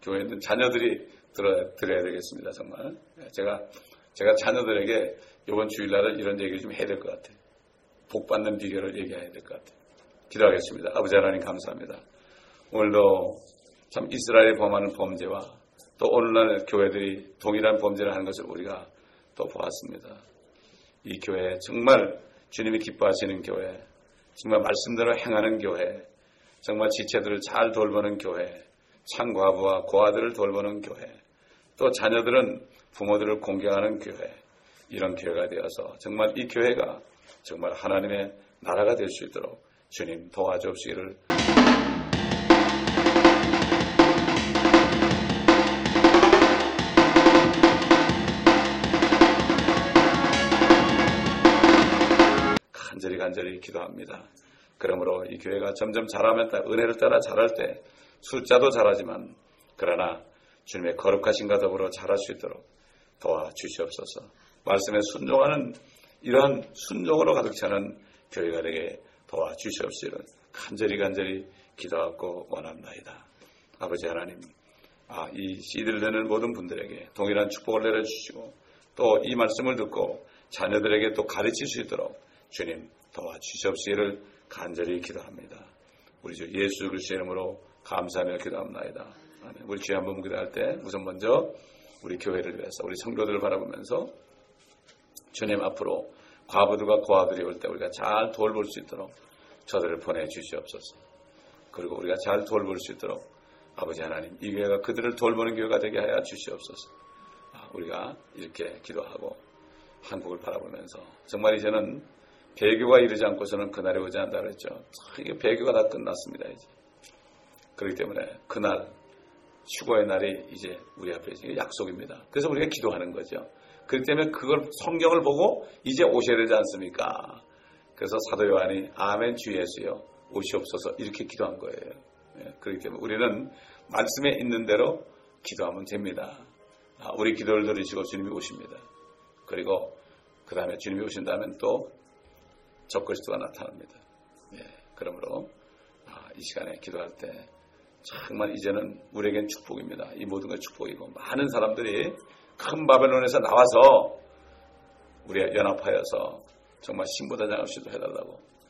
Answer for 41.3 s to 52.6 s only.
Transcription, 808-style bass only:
41.38 41.96 C#2 medium
41.94 42.11 G#1 medium
42.13 43.61 C#2 loud
43.99 44.35 G#1 loud
44.37 44.91 C#2 medium
44.92 45.09 C#2 medium
45.11 46.59 C#2 loud
46.98 47.33 G#1 loud
47.35 48.08 G#1 medium
48.09 49.57 C#2 loud
49.95 50.31 G#1 loud
50.33 50.87 C#2 medium
50.89 51.06 C#2 medium
51.07 52.55 C#2 loud

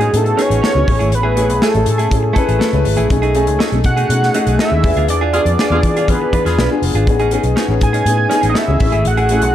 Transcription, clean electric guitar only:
0.00 0.11 C#4 soft
0.00 0.12 D#4 medium
0.00 0.12 G#4 medium
0.13 muted clean electric guitar stroke soft
0.24 muted clean electric guitar stroke soft
0.37 0.49 C#4 medium
0.37 0.49 D#4 medium
0.37 0.48 G#4 medium
0.49 0.60 C#4 soft
0.49 0.61 D#4 soft
0.49 0.63 G#4 medium
0.62 0.80 C#4 medium
0.62 0.74 D#4 medium
0.62 0.74 A4 medium
0.74 muted clean electric guitar stroke soft
0.87 muted clean electric guitar stroke soft
0.99 1.11 A3 soft
0.99 1.11 E4 medium
0.99 1.12 G#4 soft
1.12 muted clean electric guitar stroke soft
1.23 1.35 A3 medium
1.23 1.35 E4 medium
1.23 1.36 G#4 medium
1.36 1.51 A3 medium
1.36 1.49 E4 medium
1.36 1.48 G#4 medium
1.49 muted clean electric guitar stroke soft
1.62 1.80 A3 medium
1.62 1.74 E4 medium
1.62 1.73 G#4 medium
1.74 muted clean electric guitar stroke soft
1.86 muted clean electric guitar stroke soft
1.98 2.09 A3 medium
1.98 2.09 E4 soft
1.98 2.10 G#4 medium
2.10 muted clean electric guitar stroke soft
2.23 muted clean electric guitar stroke soft
2.33 2.47 A3 medium
2.33 2.47 E4 medium
2.33 2.46 A4 medium
2.47 2.58 A3 soft
2.47 2.59 E4 medium
2.47 2.60 G#4 medium
2.59 2.78 A3 medium
2.59 2.72 E4 medium
2.59 2.72 A4 medium
2.72 muted clean electric guitar stroke soft
2.85 muted clean electric guitar stroke soft
2.97 3.08 A3 medium
2.97 3.10 E4 medium
2.97 3.09 G#4 medium
3.09 muted clean electric guitar stroke soft
3.22 3.33 A3 medium
3.22 3.34 D#4 medium
3.22 3.35 G#4 medium
3.34 3.49 A3 medium
3.34 3.47 D#4 medium
3.34 3.46 G#4 medium
3.47 muted clean electric guitar stroke soft
3.59 3.77 A3 medium
3.59 3.71 D#4 medium
3.59 3.70 G#4 medium
3.72 muted clean electric guitar stroke soft
3.84 muted clean electric guitar stroke soft
3.97 4.09 A3 soft
3.97 4.10 D#4 medium
3.97 4.10 G#4 medium
4.10 muted clean electric guitar stroke soft
4.22 muted clean electric guitar stroke soft
4.35 4.48 A3 medium
4.35 4.47 D#4 medium
4.35 4.46 G#4 medium
4.47 4.59 A3 soft
4.47 4.60 D#4 medium
4.47 4.61 G#4 medium
4.60 4.78 A3 medium
4.60 4.72 D#4 medium
4.60 4.72 A4 medium
4.72 muted clean electric guitar stroke soft
4.84 muted clean electric guitar stroke soft
4.97 5.08 D4 soft
4.97 5.09 F4 medium
4.97 5.09 G#4 medium
5.21 5.33 D4 medium
5.21 5.33 F4 medium
5.21 5.35 G#4 medium
5.34 5.48 D4 medium
5.34 5.47 F4 medium
5.34 5.46 G#4 medium
5.47 muted clean electric guitar stroke soft
5.59 5.77 D4 medium
5.59 5.72 F4 medium
5.59 5.71 G#4 medium
5.73 muted clean electric guitar stroke soft
5.85 muted clean electric guitar stroke soft
5.97 6.08 D4 medium
5.97 6.08 F4 medium
5.97 6.09 G#4 medium
6.22 muted clean electric guitar stroke soft
6.33 6.46 D4 medium
6.33 6.45 F4 medium
6.33 6.45 B4 medium
6.45 6.57 D4 soft
6.45 6.58 F4 medium
6.45 6.59 G#4 medium
6.58 6.76 D4 medium
6.58 6.71 F4 medium
6.58 6.71 B4 medium
6.71 muted clean electric guitar stroke soft
6.84 muted clean electric guitar stroke soft
6.95 7.07 D4 soft
6.95 7.08 F4 medium
6.95 7.08 G#4 medium
7.08 muted clean electric guitar stroke soft
7.20 7.30 C#4 medium
7.20 7.32 D#4 medium
7.20 7.33 G#4 medium
7.32 7.46 C#4 medium
7.32 7.45 D#4 medium
7.32 7.43 G#4 medium
7.45 muted clean electric guitar stroke soft
7.56 7.74 C#4 medium
7.56 7.68 D#4 medium
7.56 7.67 G#4 medium
7.68 muted clean electric guitar stroke soft
7.81 muted clean electric guitar stroke soft
7.93 8.05 C#4 soft
7.93 8.05 D#4 soft
7.93 8.06 G#4 medium
8.06 muted clean electric guitar stroke soft
8.18 muted clean electric guitar stroke soft
8.29 8.42 C#4 medium
8.29 8.41 D#4 medium
8.29 8.40 G#4 medium
8.41 8.52 C#4 medium
8.41 8.54 D#4 medium
8.41 8.55 G#4 medium
8.54 8.73 C#4 medium
8.54 8.67 D#4 medium
8.54 8.67 A4 medium
8.67 muted clean electric guitar stroke soft
8.80 muted clean electric guitar stroke soft
8.92 9.04 A3 soft
8.92 9.04 E4 medium
8.92 9.05 G#4 soft
9.05 muted clean electric guitar stroke soft
9.17 9.29 A3 medium
9.17 9.30 E4 medium
9.17 9.30 G#4 medium
9.30 9.44 A3 medium
9.30 9.43 E4 medium
9.30 9.41 G#4 medium
9.43 muted clean electric guitar stroke soft

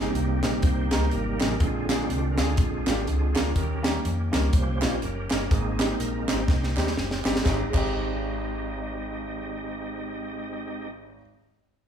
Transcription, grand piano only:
0.00 0.39 G#2 medium
0.43 0.55 G#3 medium
0.43 0.55 C4 medium
0.43 0.56 D#4 medium
0.43 0.56 G4 medium
0.43 0.56 A#4 medium
0.91 1.04 G#3 medium
0.91 1.04 C4 medium
0.91 1.04 D#4 medium
0.91 1.04 G4 medium
0.91 1.04 A#4 medium
1.39 1.52 G#3 medium
1.39 1.52 C4 medium
1.39 1.53 D#4 medium
1.39 1.53 G4 medium
1.39 1.53 G#4 medium
1.60 2.34 A#2 medium
1.89 2.01 G#3 medium
1.89 2.01 A#3 medium
1.89 2.02 D4 medium
1.89 2.02 F4 medium
1.89 2.02 G#4 medium
2.37 2.50 G#3 medium
2.37 2.50 A#3 medium
2.37 2.50 D4 medium
2.37 2.51 F4 medium
2.37 2.51 G#4 medium
2.87 2.99 G#3 medium
2.87 2.99 A#3 medium
2.87 2.99 D4 medium
2.87 2.99 F4 medium
2.87 3.00 G4 medium
3.35 3.47 G#3 medium
3.35 3.47 A#3 medium
3.35 3.48 D4 medium
3.35 3.48 F4 medium
3.35 3.48 A#4 medium
3.55 4.29 D#3 medium
3.82 3.95 G3 medium
3.82 3.96 A#3 medium
3.82 3.96 C#4 medium
3.82 3.96 D#4 medium
3.82 3.96 G4 medium
4.32 4.45 G3 medium
4.32 4.45 A#3 medium
4.32 4.45 C#4 medium
4.32 4.45 D#4 medium
4.32 4.45 A#4 medium
4.81 4.94 G3 medium
4.81 4.94 A#3 medium
4.81 4.94 C#4 medium
4.81 4.94 D#4 medium
4.81 4.94 F4 medium
5.29 5.42 G3 medium
5.29 5.43 A#3 medium
5.29 5.43 C#4 medium
5.29 5.43 D#4 medium
5.29 5.43 A#4 medium
5.51 6.24 G#2 medium
5.79 5.91 G3 medium
5.79 5.91 G#3 medium
5.79 5.92 C4 medium
5.79 5.92 D#4 medium
5.79 5.92 G4 medium
6.27 6.40 G3 medium
6.27 6.40 G#3 medium
6.27 6.40 C4 medium
6.27 6.40 D#4 medium
6.27 6.41 G4 medium
6.76 6.89 G3 medium
6.76 6.89 G#3 medium
6.76 6.89 C4 medium
6.76 6.89 D#4 medium
6.76 6.90 G4 medium
7.24 7.37 G3 medium
7.24 7.37 G#3 medium
7.24 7.38 C4 medium
7.24 7.38 D#4 medium
7.24 7.38 G4 medium
7.42 7.62 G#1 medium
7.42 7.60 G#3 medium
7.42 7.61 C4 medium
7.47 7.62 D#4 medium
7.47 7.63 G4 loud
7.70 11.17 G#1 medium
7.70 11.14 G#3 medium
7.70 11.16 C4 medium
7.75 11.19 D#4 medium
7.75 11.21 G4 loud

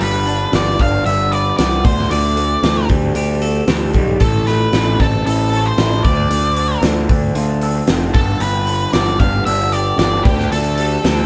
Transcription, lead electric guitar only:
0.01 0.55 B4 medium
0.55 0.81 D5 medium
0.81 1.05 F5 medium
1.06 1.33 E5 loud
1.32 1.56 D5 medium
1.57 1.85 D5 medium
1.85 2.11 C5 medium
2.12 2.86 D5 medium
4.21 4.45 A4 medium
4.47 5.01 B4 medium
5.00 5.24 A4 medium
5.26 5.67 A4 medium
5.66 6.04 C5 medium
6.04 6.79 D5 medium
8.14 8.41 A4 medium
8.40 8.89 B4 medium
8.94 9.20 D5 medium
9.19 9.45 F5 medium
9.45 9.73 E5 medium
9.72 9.98 D5 medium
9.99 10.26 D5 medium
10.24 10.51 G4 medium
10.52 11.25 A4 medium

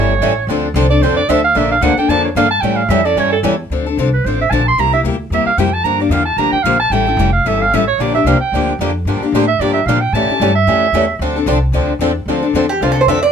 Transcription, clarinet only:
0.00 0.54 C#5 medium
0.90 1.03 D5 loud
1.02 1.16 C5 medium
1.16 1.31 D5 loud
1.29 1.44 E5 loud
1.44 1.59 F5 loud
1.57 1.70 E5 medium
1.71 1.84 F5 loud
1.82 1.97 F#5 medium
1.98 2.11 G5 loud
2.09 2.23 A5 loud
2.24 2.38 C#5 medium
2.37 2.50 F5 loud
2.51 2.62 A5 loud
2.61 2.78 G5 loud
2.76 2.91 F5 medium
2.89 3.07 E5 medium
3.05 3.20 D5 loud
3.19 3.32 C#5 loud
3.32 3.39 A4 loud
4.13 4.27 B4 medium
4.25 4.40 C5 medium
4.41 4.52 E5 loud
4.51 4.66 A5 medium
4.68 4.81 C6 loud
4.79 4.93 A#5 loud
4.93 5.00 E5 loud
5.34 5.46 E5 medium
5.46 5.60 F5 loud
5.58 5.74 G5 loud
5.73 5.86 A5 loud
5.84 6.00 A#5 loud
6.01 6.13 D5 medium
6.12 6.25 F5 loud
6.25 6.40 A5 loud
6.38 6.52 A#5 loud
6.52 6.64 G5 loud
6.63 6.79 F5 medium
6.80 6.93 A5 loud
6.92 7.32 G5 loud
7.32 7.48 F5 medium
7.47 7.62 E5 medium
7.61 7.76 F5 loud
7.74 7.87 E5 medium
7.87 8.02 C#5 medium
8.00 8.14 D5 medium
8.15 8.28 E5 loud
8.26 8.39 F5 medium
8.40 8.76 G5 medium
9.48 9.62 E5 loud
9.60 9.72 D5 medium
9.73 9.87 E5 medium
9.86 10.02 F5 medium
10.01 10.15 G5 loud
10.14 10.54 A5 loud
10.55 11.16 E5 loud

